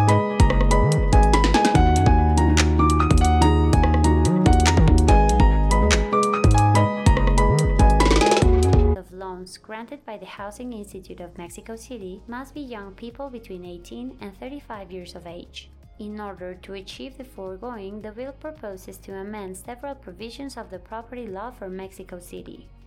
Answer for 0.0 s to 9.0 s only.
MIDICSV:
0, 0, Header, 1, 5, 480
1, 0, Start_track
1, 0, Key_signature, -6, "minor"
1, 0, Tempo, 416667
1, 98, Time_signature, 4, 2, 24, 8
1, 10317, End_track
2, 0, Start_track
2, 0, Title_t, "Grand piano"
2, 0, Program_c, 0, 0
2, 96, Note_on_c, 0, 83, 87
2, 435, Note_off_c, 0, 83, 0
2, 457, Note_on_c, 0, 82, 80
2, 796, Note_off_c, 0, 82, 0
2, 816, Note_on_c, 0, 83, 83
2, 1268, Note_off_c, 0, 83, 0
2, 1297, Note_on_c, 0, 80, 77
2, 1516, Note_off_c, 0, 80, 0
2, 1537, Note_on_c, 0, 83, 92
2, 1756, Note_off_c, 0, 83, 0
2, 1777, Note_on_c, 0, 80, 90
2, 1996, Note_off_c, 0, 80, 0
2, 2016, Note_on_c, 0, 78, 102
2, 2355, Note_off_c, 0, 78, 0
2, 2376, Note_on_c, 0, 80, 80
2, 2715, Note_off_c, 0, 80, 0
2, 2737, Note_on_c, 0, 82, 74
2, 3189, Note_off_c, 0, 82, 0
2, 3216, Note_on_c, 0, 86, 84
2, 3435, Note_off_c, 0, 86, 0
2, 3458, Note_on_c, 0, 87, 94
2, 3676, Note_off_c, 0, 87, 0
2, 3698, Note_on_c, 0, 78, 91
2, 3916, Note_off_c, 0, 78, 0
2, 3935, Note_on_c, 0, 82, 108
2, 4275, Note_off_c, 0, 82, 0
2, 4297, Note_on_c, 0, 80, 85
2, 4636, Note_off_c, 0, 80, 0
2, 4657, Note_on_c, 0, 82, 80
2, 5109, Note_off_c, 0, 82, 0
2, 5137, Note_on_c, 0, 78, 75
2, 5356, Note_off_c, 0, 78, 0
2, 5376, Note_on_c, 0, 82, 84
2, 5596, Note_off_c, 0, 82, 0
2, 5857, Note_on_c, 0, 80, 104
2, 6196, Note_off_c, 0, 80, 0
2, 6218, Note_on_c, 0, 82, 79
2, 6557, Note_off_c, 0, 82, 0
2, 6578, Note_on_c, 0, 83, 79
2, 7029, Note_off_c, 0, 83, 0
2, 7058, Note_on_c, 0, 86, 87
2, 7276, Note_off_c, 0, 86, 0
2, 7298, Note_on_c, 0, 87, 81
2, 7516, Note_off_c, 0, 87, 0
2, 7538, Note_on_c, 0, 80, 85
2, 7757, Note_off_c, 0, 80, 0
2, 7777, Note_on_c, 0, 83, 88
2, 8116, Note_off_c, 0, 83, 0
2, 8136, Note_on_c, 0, 82, 81
2, 8475, Note_off_c, 0, 82, 0
2, 8497, Note_on_c, 0, 83, 83
2, 8949, Note_off_c, 0, 83, 0
2, 8975, Note_on_c, 0, 80, 75
2, 9195, Note_off_c, 0, 80, 0
2, 9215, Note_on_c, 0, 83, 92
2, 9435, Note_off_c, 0, 83, 0
2, 9457, Note_on_c, 0, 80, 90
2, 9676, Note_off_c, 0, 80, 0
2, 9698, Note_on_c, 0, 66, 98
2, 10036, Note_off_c, 0, 66, 0
2, 10057, Note_on_c, 0, 68, 81
2, 10317, Note_off_c, 0, 68, 0
2, 10317, End_track
3, 0, Start_track
3, 0, Title_t, "Felt piano"
3, 0, Program_c, 1, 0
3, 0, Control_c, 1, 64, 127
3, 0, Note_on_c, 1, 56, 74
3, 0, Note_on_c, 1, 68, 72
3, 0, Note_on_c, 1, 71, 67
3, 0, Note_on_c, 1, 75, 77
3, 84, Note_off_c, 1, 56, 0
3, 84, Note_on_c, 1, 56, 101
3, 92, Note_off_c, 1, 68, 0
3, 92, Note_on_c, 1, 68, 85
3, 101, Note_off_c, 1, 71, 0
3, 101, Note_on_c, 1, 71, 85
3, 109, Note_off_c, 1, 75, 0
3, 109, Note_on_c, 1, 75, 116
3, 673, Note_off_c, 1, 56, 0
3, 677, Note_off_c, 1, 68, 0
3, 681, Note_off_c, 1, 71, 0
3, 685, Note_off_c, 1, 75, 0
3, 806, Note_on_c, 1, 56, 83
3, 814, Note_on_c, 1, 68, 74
3, 822, Note_on_c, 1, 71, 75
3, 830, Note_on_c, 1, 75, 86
3, 1199, Note_off_c, 1, 56, 0
3, 1203, Note_off_c, 1, 68, 0
3, 1207, Note_off_c, 1, 71, 0
3, 1211, Note_off_c, 1, 75, 0
3, 1286, Note_on_c, 1, 56, 81
3, 1294, Note_on_c, 1, 68, 67
3, 1302, Note_on_c, 1, 71, 70
3, 1311, Note_on_c, 1, 75, 80
3, 1679, Note_off_c, 1, 56, 0
3, 1683, Note_off_c, 1, 68, 0
3, 1688, Note_off_c, 1, 71, 0
3, 1692, Note_off_c, 1, 75, 0
3, 1767, Note_on_c, 1, 56, 71
3, 1775, Note_on_c, 1, 68, 62
3, 1783, Note_on_c, 1, 71, 62
3, 1792, Note_on_c, 1, 75, 76
3, 1966, Note_off_c, 1, 56, 0
3, 1970, Note_off_c, 1, 68, 0
3, 1974, Note_off_c, 1, 71, 0
3, 1979, Note_off_c, 1, 75, 0
3, 2002, Note_on_c, 1, 51, 94
3, 2010, Note_on_c, 1, 63, 94
3, 2028, Note_on_c, 1, 66, 105
3, 2034, Control_c, 1, 64, 0
3, 2205, Control_c, 1, 64, 127
3, 2591, Note_off_c, 1, 51, 0
3, 2596, Note_off_c, 1, 63, 0
3, 2604, Note_off_c, 1, 66, 0
3, 2726, Note_on_c, 1, 51, 78
3, 2735, Note_on_c, 1, 63, 70
3, 2743, Note_on_c, 1, 65, 78
3, 2751, Note_on_c, 1, 66, 90
3, 2829, Note_off_c, 1, 51, 0
3, 2833, Note_off_c, 1, 63, 0
3, 2837, Note_off_c, 1, 65, 0
3, 2841, Note_off_c, 1, 66, 0
3, 2846, Note_on_c, 1, 51, 71
3, 2854, Note_on_c, 1, 63, 65
3, 2863, Note_on_c, 1, 65, 67
3, 2871, Note_on_c, 1, 66, 84
3, 3143, Note_off_c, 1, 51, 0
3, 3147, Note_off_c, 1, 63, 0
3, 3151, Note_off_c, 1, 65, 0
3, 3155, Note_off_c, 1, 66, 0
3, 3207, Note_on_c, 1, 51, 78
3, 3215, Note_on_c, 1, 63, 69
3, 3224, Note_on_c, 1, 65, 70
3, 3232, Note_on_c, 1, 66, 81
3, 3794, Note_off_c, 1, 51, 0
3, 3798, Note_off_c, 1, 63, 0
3, 3802, Note_off_c, 1, 65, 0
3, 3806, Note_off_c, 1, 66, 0
3, 3925, Note_on_c, 1, 51, 98
3, 3934, Note_on_c, 1, 63, 87
3, 3942, Note_on_c, 1, 65, 87
3, 3951, Note_on_c, 1, 68, 109
3, 4513, Note_off_c, 1, 51, 0
3, 4517, Note_off_c, 1, 63, 0
3, 4521, Note_off_c, 1, 65, 0
3, 4526, Note_off_c, 1, 68, 0
3, 4649, Note_on_c, 1, 51, 81
3, 4658, Note_on_c, 1, 63, 74
3, 4666, Note_on_c, 1, 65, 66
3, 4674, Note_on_c, 1, 66, 99
3, 5041, Note_off_c, 1, 51, 0
3, 5045, Note_off_c, 1, 63, 0
3, 5050, Note_off_c, 1, 65, 0
3, 5053, Note_off_c, 1, 66, 0
3, 5128, Note_on_c, 1, 51, 76
3, 5135, Note_on_c, 1, 63, 72
3, 5145, Note_on_c, 1, 65, 70
3, 5153, Note_on_c, 1, 66, 82
3, 5520, Note_off_c, 1, 51, 0
3, 5524, Note_off_c, 1, 63, 0
3, 5529, Note_off_c, 1, 65, 0
3, 5533, Note_off_c, 1, 66, 0
3, 5607, Note_on_c, 1, 51, 69
3, 5615, Note_on_c, 1, 63, 65
3, 5623, Note_on_c, 1, 65, 60
3, 5632, Note_on_c, 1, 66, 76
3, 5806, Note_off_c, 1, 51, 0
3, 5810, Note_off_c, 1, 63, 0
3, 5814, Note_off_c, 1, 65, 0
3, 5819, Note_off_c, 1, 66, 0
3, 5850, Note_on_c, 1, 56, 102
3, 5858, Note_on_c, 1, 68, 90
3, 5867, Note_on_c, 1, 71, 88
3, 5874, Note_on_c, 1, 75, 108
3, 5875, Control_c, 1, 64, 0
3, 6045, Control_c, 1, 64, 127
3, 6435, Note_off_c, 1, 56, 0
3, 6439, Note_off_c, 1, 68, 0
3, 6444, Note_off_c, 1, 71, 0
3, 6448, Note_off_c, 1, 75, 0
3, 6566, Note_on_c, 1, 56, 80
3, 6574, Note_on_c, 1, 68, 76
3, 6583, Note_on_c, 1, 71, 70
3, 6591, Note_on_c, 1, 75, 92
3, 6669, Note_off_c, 1, 56, 0
3, 6673, Note_off_c, 1, 68, 0
3, 6677, Note_off_c, 1, 71, 0
3, 6681, Note_off_c, 1, 75, 0
3, 6687, Note_on_c, 1, 56, 69
3, 6694, Note_on_c, 1, 68, 61
3, 6703, Note_on_c, 1, 71, 69
3, 6712, Note_on_c, 1, 75, 80
3, 6983, Note_off_c, 1, 56, 0
3, 6987, Note_off_c, 1, 68, 0
3, 6991, Note_off_c, 1, 71, 0
3, 6996, Note_off_c, 1, 75, 0
3, 7049, Note_on_c, 1, 56, 73
3, 7056, Note_on_c, 1, 68, 71
3, 7065, Note_on_c, 1, 71, 69
3, 7073, Note_on_c, 1, 75, 78
3, 7635, Note_off_c, 1, 56, 0
3, 7638, Note_off_c, 1, 68, 0
3, 7643, Note_off_c, 1, 71, 0
3, 7647, Note_off_c, 1, 75, 0
3, 7765, Note_on_c, 1, 56, 96
3, 7774, Note_on_c, 1, 68, 84
3, 7781, Note_on_c, 1, 71, 85
3, 7789, Note_on_c, 1, 75, 116
3, 8353, Note_off_c, 1, 56, 0
3, 8357, Note_off_c, 1, 68, 0
3, 8361, Note_off_c, 1, 71, 0
3, 8365, Note_off_c, 1, 75, 0
3, 8486, Note_on_c, 1, 56, 80
3, 8494, Note_on_c, 1, 68, 76
3, 8503, Note_on_c, 1, 71, 76
3, 8512, Note_on_c, 1, 75, 88
3, 8879, Note_off_c, 1, 56, 0
3, 8883, Note_off_c, 1, 68, 0
3, 8888, Note_off_c, 1, 71, 0
3, 8892, Note_off_c, 1, 75, 0
3, 8968, Note_on_c, 1, 56, 79
3, 8976, Note_on_c, 1, 68, 64
3, 8984, Note_on_c, 1, 71, 70
3, 8993, Note_on_c, 1, 75, 78
3, 9360, Note_off_c, 1, 56, 0
3, 9364, Note_off_c, 1, 68, 0
3, 9368, Note_off_c, 1, 71, 0
3, 9373, Note_off_c, 1, 75, 0
3, 9448, Note_on_c, 1, 56, 74
3, 9457, Note_on_c, 1, 68, 63
3, 9464, Note_on_c, 1, 71, 64
3, 9474, Note_on_c, 1, 75, 73
3, 9647, Note_off_c, 1, 56, 0
3, 9651, Note_off_c, 1, 68, 0
3, 9655, Note_off_c, 1, 71, 0
3, 9660, Note_off_c, 1, 75, 0
3, 9714, Control_c, 1, 64, 0
3, 9894, Control_c, 1, 64, 127
3, 10317, End_track
4, 0, Start_track
4, 0, Title_t, "808-style bass"
4, 0, Program_c, 2, 38
4, 0, Note_on_c, 2, 44, 102
4, 199, Note_off_c, 2, 44, 0
4, 457, Note_on_c, 2, 30, 114
4, 937, Note_on_c, 2, 51, 96
4, 955, Note_off_c, 2, 30, 0
4, 1118, Note_on_c, 2, 30, 103
4, 1135, Note_off_c, 2, 51, 0
4, 1289, Note_off_c, 2, 30, 0
4, 1299, Note_on_c, 2, 32, 106
4, 1759, Note_off_c, 2, 32, 0
4, 2017, Note_on_c, 2, 39, 110
4, 2258, Note_on_c, 2, 42, 98
4, 2275, Note_off_c, 2, 39, 0
4, 2372, Note_off_c, 2, 42, 0
4, 2377, Note_on_c, 2, 39, 108
4, 3531, Note_off_c, 2, 39, 0
4, 3578, Note_on_c, 2, 39, 102
4, 4269, Note_off_c, 2, 39, 0
4, 4298, Note_on_c, 2, 39, 112
4, 4897, Note_on_c, 2, 54, 104
4, 4915, Note_off_c, 2, 39, 0
4, 5126, Note_off_c, 2, 54, 0
4, 5139, Note_on_c, 2, 39, 109
4, 5378, Note_on_c, 2, 41, 99
4, 5395, Note_off_c, 2, 39, 0
4, 5492, Note_off_c, 2, 41, 0
4, 5498, Note_on_c, 2, 51, 101
4, 5611, Note_off_c, 2, 51, 0
4, 5617, Note_on_c, 2, 39, 108
4, 5848, Note_off_c, 2, 39, 0
4, 5858, Note_on_c, 2, 32, 109
4, 6098, Note_on_c, 2, 35, 99
4, 6115, Note_off_c, 2, 32, 0
4, 6212, Note_off_c, 2, 35, 0
4, 6218, Note_on_c, 2, 32, 113
4, 6698, Note_on_c, 2, 39, 99
4, 6715, Note_off_c, 2, 32, 0
4, 6818, Note_on_c, 2, 32, 106
4, 6835, Note_off_c, 2, 39, 0
4, 6932, Note_off_c, 2, 32, 0
4, 7418, Note_on_c, 2, 44, 106
4, 7879, Note_off_c, 2, 44, 0
4, 8137, Note_on_c, 2, 30, 109
4, 8619, Note_on_c, 2, 51, 95
4, 8636, Note_off_c, 2, 30, 0
4, 8799, Note_on_c, 2, 30, 106
4, 8816, Note_off_c, 2, 51, 0
4, 8969, Note_off_c, 2, 30, 0
4, 8979, Note_on_c, 2, 32, 105
4, 9439, Note_off_c, 2, 32, 0
4, 9698, Note_on_c, 2, 39, 107
4, 9939, Note_on_c, 2, 42, 100
4, 9956, Note_off_c, 2, 39, 0
4, 10052, Note_off_c, 2, 42, 0
4, 10058, Note_on_c, 2, 39, 105
4, 10317, Note_off_c, 2, 39, 0
4, 10317, End_track
5, 0, Start_track
5, 0, Title_t, "Drums"
5, 99, Note_on_c, 9, 42, 76
5, 214, Note_off_c, 9, 42, 0
5, 457, Note_on_c, 9, 36, 96
5, 457, Note_on_c, 9, 42, 84
5, 573, Note_off_c, 9, 36, 0
5, 573, Note_off_c, 9, 42, 0
5, 577, Note_on_c, 9, 37, 96
5, 692, Note_off_c, 9, 37, 0
5, 699, Note_on_c, 9, 37, 68
5, 814, Note_off_c, 9, 37, 0
5, 818, Note_on_c, 9, 42, 84
5, 933, Note_off_c, 9, 42, 0
5, 1058, Note_on_c, 9, 42, 79
5, 1173, Note_off_c, 9, 42, 0
5, 1298, Note_on_c, 9, 42, 72
5, 1299, Note_on_c, 9, 36, 100
5, 1413, Note_off_c, 9, 42, 0
5, 1414, Note_off_c, 9, 36, 0
5, 1418, Note_on_c, 9, 42, 43
5, 1533, Note_off_c, 9, 42, 0
5, 1537, Note_on_c, 9, 38, 64
5, 1537, Note_on_c, 9, 42, 75
5, 1653, Note_off_c, 9, 38, 0
5, 1653, Note_off_c, 9, 42, 0
5, 1657, Note_on_c, 9, 38, 70
5, 1772, Note_off_c, 9, 38, 0
5, 1777, Note_on_c, 9, 38, 94
5, 1892, Note_off_c, 9, 38, 0
5, 1897, Note_on_c, 9, 38, 96
5, 1897, Note_on_c, 9, 42, 75
5, 2012, Note_off_c, 9, 38, 0
5, 2012, Note_off_c, 9, 42, 0
5, 2017, Note_on_c, 9, 36, 125
5, 2017, Note_on_c, 9, 42, 76
5, 2132, Note_off_c, 9, 36, 0
5, 2132, Note_off_c, 9, 42, 0
5, 2257, Note_on_c, 9, 42, 89
5, 2373, Note_off_c, 9, 42, 0
5, 2377, Note_on_c, 9, 36, 102
5, 2492, Note_off_c, 9, 36, 0
5, 2737, Note_on_c, 9, 42, 83
5, 2852, Note_off_c, 9, 42, 0
5, 2976, Note_on_c, 9, 39, 125
5, 3092, Note_off_c, 9, 39, 0
5, 3338, Note_on_c, 9, 42, 86
5, 3453, Note_off_c, 9, 42, 0
5, 3578, Note_on_c, 9, 36, 102
5, 3579, Note_on_c, 9, 42, 54
5, 3658, Note_off_c, 9, 42, 0
5, 3658, Note_on_c, 9, 42, 74
5, 3693, Note_off_c, 9, 36, 0
5, 3739, Note_off_c, 9, 42, 0
5, 3739, Note_on_c, 9, 42, 85
5, 3854, Note_off_c, 9, 42, 0
5, 3938, Note_on_c, 9, 42, 79
5, 4053, Note_off_c, 9, 42, 0
5, 4298, Note_on_c, 9, 36, 101
5, 4298, Note_on_c, 9, 42, 85
5, 4413, Note_off_c, 9, 36, 0
5, 4413, Note_off_c, 9, 42, 0
5, 4418, Note_on_c, 9, 37, 96
5, 4533, Note_off_c, 9, 37, 0
5, 4539, Note_on_c, 9, 37, 71
5, 4654, Note_off_c, 9, 37, 0
5, 4658, Note_on_c, 9, 42, 84
5, 4773, Note_off_c, 9, 42, 0
5, 4897, Note_on_c, 9, 42, 82
5, 5012, Note_off_c, 9, 42, 0
5, 5137, Note_on_c, 9, 42, 45
5, 5138, Note_on_c, 9, 36, 103
5, 5217, Note_off_c, 9, 42, 0
5, 5217, Note_on_c, 9, 42, 59
5, 5254, Note_off_c, 9, 36, 0
5, 5297, Note_off_c, 9, 42, 0
5, 5297, Note_on_c, 9, 42, 76
5, 5377, Note_off_c, 9, 42, 0
5, 5377, Note_on_c, 9, 39, 108
5, 5377, Note_on_c, 9, 42, 77
5, 5492, Note_off_c, 9, 39, 0
5, 5492, Note_off_c, 9, 42, 0
5, 5497, Note_on_c, 9, 36, 105
5, 5613, Note_off_c, 9, 36, 0
5, 5618, Note_on_c, 9, 36, 96
5, 5733, Note_off_c, 9, 36, 0
5, 5738, Note_on_c, 9, 42, 75
5, 5853, Note_off_c, 9, 42, 0
5, 5857, Note_on_c, 9, 42, 77
5, 5858, Note_on_c, 9, 36, 124
5, 5972, Note_off_c, 9, 42, 0
5, 5973, Note_off_c, 9, 36, 0
5, 6098, Note_on_c, 9, 42, 86
5, 6213, Note_off_c, 9, 42, 0
5, 6218, Note_on_c, 9, 36, 100
5, 6333, Note_off_c, 9, 36, 0
5, 6578, Note_on_c, 9, 42, 84
5, 6693, Note_off_c, 9, 42, 0
5, 6817, Note_on_c, 9, 39, 118
5, 6933, Note_off_c, 9, 39, 0
5, 7178, Note_on_c, 9, 42, 85
5, 7293, Note_off_c, 9, 42, 0
5, 7418, Note_on_c, 9, 36, 103
5, 7418, Note_on_c, 9, 42, 55
5, 7498, Note_off_c, 9, 42, 0
5, 7498, Note_on_c, 9, 42, 69
5, 7533, Note_off_c, 9, 36, 0
5, 7579, Note_off_c, 9, 42, 0
5, 7579, Note_on_c, 9, 42, 85
5, 7694, Note_off_c, 9, 42, 0
5, 7778, Note_on_c, 9, 42, 76
5, 7893, Note_off_c, 9, 42, 0
5, 8137, Note_on_c, 9, 42, 84
5, 8138, Note_on_c, 9, 36, 101
5, 8253, Note_off_c, 9, 36, 0
5, 8253, Note_off_c, 9, 42, 0
5, 8257, Note_on_c, 9, 37, 94
5, 8372, Note_off_c, 9, 37, 0
5, 8379, Note_on_c, 9, 37, 69
5, 8494, Note_off_c, 9, 37, 0
5, 8499, Note_on_c, 9, 42, 84
5, 8614, Note_off_c, 9, 42, 0
5, 8739, Note_on_c, 9, 42, 81
5, 8854, Note_off_c, 9, 42, 0
5, 8979, Note_on_c, 9, 36, 104
5, 8979, Note_on_c, 9, 42, 74
5, 9094, Note_off_c, 9, 42, 0
5, 9095, Note_off_c, 9, 36, 0
5, 9099, Note_on_c, 9, 42, 43
5, 9214, Note_off_c, 9, 42, 0
5, 9218, Note_on_c, 9, 38, 64
5, 9218, Note_on_c, 9, 42, 76
5, 9279, Note_off_c, 9, 38, 0
5, 9279, Note_on_c, 9, 38, 63
5, 9333, Note_off_c, 9, 42, 0
5, 9338, Note_off_c, 9, 38, 0
5, 9338, Note_on_c, 9, 38, 80
5, 9398, Note_off_c, 9, 38, 0
5, 9398, Note_on_c, 9, 38, 75
5, 9458, Note_off_c, 9, 38, 0
5, 9458, Note_on_c, 9, 38, 94
5, 9518, Note_off_c, 9, 38, 0
5, 9518, Note_on_c, 9, 38, 86
5, 9578, Note_off_c, 9, 38, 0
5, 9578, Note_on_c, 9, 38, 106
5, 9578, Note_on_c, 9, 42, 73
5, 9638, Note_off_c, 9, 38, 0
5, 9638, Note_on_c, 9, 38, 97
5, 9693, Note_off_c, 9, 42, 0
5, 9698, Note_on_c, 9, 36, 119
5, 9698, Note_on_c, 9, 42, 76
5, 9753, Note_off_c, 9, 38, 0
5, 9813, Note_off_c, 9, 36, 0
5, 9813, Note_off_c, 9, 42, 0
5, 9938, Note_on_c, 9, 42, 89
5, 10054, Note_off_c, 9, 42, 0
5, 10058, Note_on_c, 9, 36, 97
5, 10173, Note_off_c, 9, 36, 0
5, 10317, End_track
0, 0, End_of_file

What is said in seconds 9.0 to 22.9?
of loans granted by the Housing Institute of Mexico City must be young people between 18 and 35 years of age. In order to achieve the foregoing, the bill proposes to amend several provisions of the property law for Mexico City.